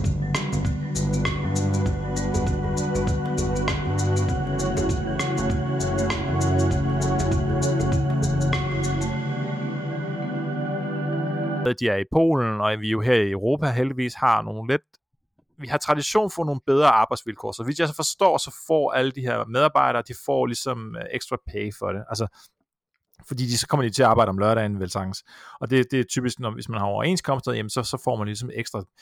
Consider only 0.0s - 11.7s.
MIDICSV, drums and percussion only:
0, 0, Header, 1, 3, 480
1, 0, Start_track
1, 0, Tempo, 606061
1, 1475, Time_signature, 4, 2, 24, 8
1, 9230, End_track
2, 0, Start_track
2, 0, Title_t, "Djembe"
2, 275, Note_on_c, 9, 63, 35
2, 354, Note_off_c, 9, 63, 0
2, 417, Note_on_c, 9, 63, 78
2, 496, Note_off_c, 9, 63, 0
2, 1854, Note_on_c, 9, 63, 32
2, 1856, Note_on_c, 9, 62, 55
2, 1856, Note_on_c, 9, 64, 76
2, 1934, Note_off_c, 9, 63, 0
2, 1935, Note_off_c, 9, 62, 0
2, 1935, Note_off_c, 9, 64, 0
2, 2092, Note_on_c, 9, 64, 69
2, 2171, Note_off_c, 9, 64, 0
2, 2195, Note_on_c, 9, 63, 30
2, 2275, Note_off_c, 9, 63, 0
2, 2338, Note_on_c, 9, 63, 76
2, 2417, Note_off_c, 9, 63, 0
2, 2579, Note_on_c, 9, 62, 52
2, 2658, Note_off_c, 9, 62, 0
2, 2678, Note_on_c, 9, 63, 55
2, 2679, Note_on_c, 9, 64, 74
2, 2758, Note_off_c, 9, 63, 0
2, 2759, Note_off_c, 9, 64, 0
2, 3055, Note_on_c, 9, 63, 58
2, 3134, Note_off_c, 9, 63, 0
2, 3540, Note_on_c, 9, 62, 35
2, 3619, Note_off_c, 9, 62, 0
2, 3776, Note_on_c, 9, 62, 64
2, 3778, Note_on_c, 9, 63, 33
2, 3780, Note_on_c, 9, 64, 79
2, 3856, Note_off_c, 9, 62, 0
2, 3857, Note_off_c, 9, 63, 0
2, 3859, Note_off_c, 9, 64, 0
2, 4114, Note_on_c, 9, 63, 33
2, 4193, Note_off_c, 9, 63, 0
2, 4259, Note_on_c, 9, 63, 84
2, 4338, Note_off_c, 9, 63, 0
2, 5461, Note_on_c, 9, 62, 33
2, 5540, Note_off_c, 9, 62, 0
2, 5697, Note_on_c, 9, 63, 31
2, 5700, Note_on_c, 9, 64, 78
2, 5701, Note_on_c, 9, 62, 66
2, 5777, Note_off_c, 9, 63, 0
2, 5780, Note_off_c, 9, 62, 0
2, 5780, Note_off_c, 9, 64, 0
2, 5938, Note_on_c, 9, 64, 78
2, 6017, Note_off_c, 9, 64, 0
2, 6037, Note_on_c, 9, 63, 35
2, 6116, Note_off_c, 9, 63, 0
2, 6174, Note_on_c, 9, 63, 76
2, 6253, Note_off_c, 9, 63, 0
2, 6416, Note_on_c, 9, 62, 52
2, 6495, Note_off_c, 9, 62, 0
2, 6512, Note_on_c, 9, 64, 72
2, 6516, Note_on_c, 9, 63, 55
2, 6591, Note_off_c, 9, 64, 0
2, 6595, Note_off_c, 9, 63, 0
2, 6902, Note_on_c, 9, 63, 69
2, 6981, Note_off_c, 9, 63, 0
2, 9230, End_track
3, 0, Start_track
3, 0, Title_t, "Drums"
3, 33, Note_on_c, 9, 36, 94
3, 38, Note_on_c, 9, 82, 33
3, 112, Note_off_c, 9, 36, 0
3, 118, Note_off_c, 9, 82, 0
3, 274, Note_on_c, 9, 37, 68
3, 278, Note_on_c, 9, 82, 74
3, 353, Note_off_c, 9, 37, 0
3, 357, Note_off_c, 9, 82, 0
3, 419, Note_on_c, 9, 82, 42
3, 498, Note_off_c, 9, 82, 0
3, 513, Note_on_c, 9, 36, 106
3, 517, Note_on_c, 9, 82, 29
3, 592, Note_off_c, 9, 36, 0
3, 597, Note_off_c, 9, 82, 0
3, 757, Note_on_c, 9, 82, 76
3, 836, Note_off_c, 9, 82, 0
3, 897, Note_on_c, 9, 82, 43
3, 976, Note_off_c, 9, 82, 0
3, 992, Note_on_c, 9, 36, 96
3, 992, Note_on_c, 9, 37, 77
3, 996, Note_on_c, 9, 82, 32
3, 1071, Note_off_c, 9, 36, 0
3, 1071, Note_off_c, 9, 37, 0
3, 1075, Note_off_c, 9, 82, 0
3, 1235, Note_on_c, 9, 82, 81
3, 1315, Note_off_c, 9, 82, 0
3, 1377, Note_on_c, 9, 82, 46
3, 1456, Note_off_c, 9, 82, 0
3, 1472, Note_on_c, 9, 36, 98
3, 1476, Note_on_c, 9, 82, 29
3, 1552, Note_off_c, 9, 36, 0
3, 1555, Note_off_c, 9, 82, 0
3, 1715, Note_on_c, 9, 82, 70
3, 1794, Note_off_c, 9, 82, 0
3, 1858, Note_on_c, 9, 82, 41
3, 1937, Note_off_c, 9, 82, 0
3, 1953, Note_on_c, 9, 36, 97
3, 1957, Note_on_c, 9, 82, 31
3, 2032, Note_off_c, 9, 36, 0
3, 2036, Note_off_c, 9, 82, 0
3, 2197, Note_on_c, 9, 82, 65
3, 2276, Note_off_c, 9, 82, 0
3, 2339, Note_on_c, 9, 82, 38
3, 2418, Note_off_c, 9, 82, 0
3, 2433, Note_on_c, 9, 36, 105
3, 2439, Note_on_c, 9, 82, 30
3, 2512, Note_off_c, 9, 36, 0
3, 2518, Note_off_c, 9, 82, 0
3, 2678, Note_on_c, 9, 82, 78
3, 2758, Note_off_c, 9, 82, 0
3, 2818, Note_on_c, 9, 82, 42
3, 2898, Note_off_c, 9, 82, 0
3, 2913, Note_on_c, 9, 37, 73
3, 2914, Note_on_c, 9, 36, 89
3, 2917, Note_on_c, 9, 82, 33
3, 2993, Note_off_c, 9, 36, 0
3, 2993, Note_off_c, 9, 37, 0
3, 2996, Note_off_c, 9, 82, 0
3, 3158, Note_on_c, 9, 82, 80
3, 3237, Note_off_c, 9, 82, 0
3, 3299, Note_on_c, 9, 82, 44
3, 3378, Note_off_c, 9, 82, 0
3, 3395, Note_on_c, 9, 36, 97
3, 3398, Note_on_c, 9, 82, 30
3, 3474, Note_off_c, 9, 36, 0
3, 3477, Note_off_c, 9, 82, 0
3, 3638, Note_on_c, 9, 82, 70
3, 3717, Note_off_c, 9, 82, 0
3, 3780, Note_on_c, 9, 82, 39
3, 3859, Note_off_c, 9, 82, 0
3, 3874, Note_on_c, 9, 36, 94
3, 3879, Note_on_c, 9, 82, 33
3, 3954, Note_off_c, 9, 36, 0
3, 3958, Note_off_c, 9, 82, 0
3, 4114, Note_on_c, 9, 37, 66
3, 4118, Note_on_c, 9, 82, 69
3, 4193, Note_off_c, 9, 37, 0
3, 4197, Note_off_c, 9, 82, 0
3, 4259, Note_on_c, 9, 82, 39
3, 4338, Note_off_c, 9, 82, 0
3, 4354, Note_on_c, 9, 36, 104
3, 4358, Note_on_c, 9, 82, 28
3, 4434, Note_off_c, 9, 36, 0
3, 4438, Note_off_c, 9, 82, 0
3, 4597, Note_on_c, 9, 82, 74
3, 4677, Note_off_c, 9, 82, 0
3, 4738, Note_on_c, 9, 82, 43
3, 4818, Note_off_c, 9, 82, 0
3, 4833, Note_on_c, 9, 37, 78
3, 4834, Note_on_c, 9, 36, 96
3, 4837, Note_on_c, 9, 82, 33
3, 4912, Note_off_c, 9, 37, 0
3, 4913, Note_off_c, 9, 36, 0
3, 4916, Note_off_c, 9, 82, 0
3, 5077, Note_on_c, 9, 82, 79
3, 5156, Note_off_c, 9, 82, 0
3, 5220, Note_on_c, 9, 82, 42
3, 5299, Note_off_c, 9, 82, 0
3, 5314, Note_on_c, 9, 36, 94
3, 5318, Note_on_c, 9, 82, 29
3, 5393, Note_off_c, 9, 36, 0
3, 5397, Note_off_c, 9, 82, 0
3, 5557, Note_on_c, 9, 82, 73
3, 5636, Note_off_c, 9, 82, 0
3, 5697, Note_on_c, 9, 82, 41
3, 5777, Note_off_c, 9, 82, 0
3, 5794, Note_on_c, 9, 36, 101
3, 5798, Note_on_c, 9, 82, 32
3, 5873, Note_off_c, 9, 36, 0
3, 5877, Note_off_c, 9, 82, 0
3, 6038, Note_on_c, 9, 82, 71
3, 6117, Note_off_c, 9, 82, 0
3, 6179, Note_on_c, 9, 82, 39
3, 6258, Note_off_c, 9, 82, 0
3, 6273, Note_on_c, 9, 36, 104
3, 6278, Note_on_c, 9, 82, 30
3, 6352, Note_off_c, 9, 36, 0
3, 6358, Note_off_c, 9, 82, 0
3, 6519, Note_on_c, 9, 82, 74
3, 6598, Note_off_c, 9, 82, 0
3, 6660, Note_on_c, 9, 82, 43
3, 6740, Note_off_c, 9, 82, 0
3, 6753, Note_on_c, 9, 36, 96
3, 6756, Note_on_c, 9, 37, 84
3, 6760, Note_on_c, 9, 82, 34
3, 6832, Note_off_c, 9, 36, 0
3, 6835, Note_off_c, 9, 37, 0
3, 6839, Note_off_c, 9, 82, 0
3, 6999, Note_on_c, 9, 82, 76
3, 7078, Note_off_c, 9, 82, 0
3, 7140, Note_on_c, 9, 82, 45
3, 7219, Note_off_c, 9, 82, 0
3, 7478, Note_on_c, 9, 82, 67
3, 7557, Note_off_c, 9, 82, 0
3, 7620, Note_on_c, 9, 82, 37
3, 7699, Note_off_c, 9, 82, 0
3, 7719, Note_on_c, 9, 82, 27
3, 7798, Note_off_c, 9, 82, 0
3, 7960, Note_on_c, 9, 82, 68
3, 8039, Note_off_c, 9, 82, 0
3, 8101, Note_on_c, 9, 82, 36
3, 8180, Note_off_c, 9, 82, 0
3, 8199, Note_on_c, 9, 82, 27
3, 8278, Note_off_c, 9, 82, 0
3, 8439, Note_on_c, 9, 82, 68
3, 8518, Note_off_c, 9, 82, 0
3, 8580, Note_on_c, 9, 82, 39
3, 8659, Note_off_c, 9, 82, 0
3, 8680, Note_on_c, 9, 82, 28
3, 8759, Note_off_c, 9, 82, 0
3, 8920, Note_on_c, 9, 82, 72
3, 8999, Note_off_c, 9, 82, 0
3, 9061, Note_on_c, 9, 82, 38
3, 9140, Note_off_c, 9, 82, 0
3, 9160, Note_on_c, 9, 82, 28
3, 9230, Note_off_c, 9, 82, 0
3, 9230, End_track
0, 0, End_of_file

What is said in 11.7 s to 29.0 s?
at de er i Polen, og vi jo her i Europa heldigvis har nogle lidt vi har tradition for nogle bedre arbejdsvilkår, så vidt jeg så forstår, så får alle de her medarbejdere, de får ligesom uh, ekstra pay for det. Altså, fordi de, så kommer de til at arbejde om lørdagen, vel sagtens. Og det, det er typisk, når, hvis man har overenskomster, jamen så, så får man ligesom ekstra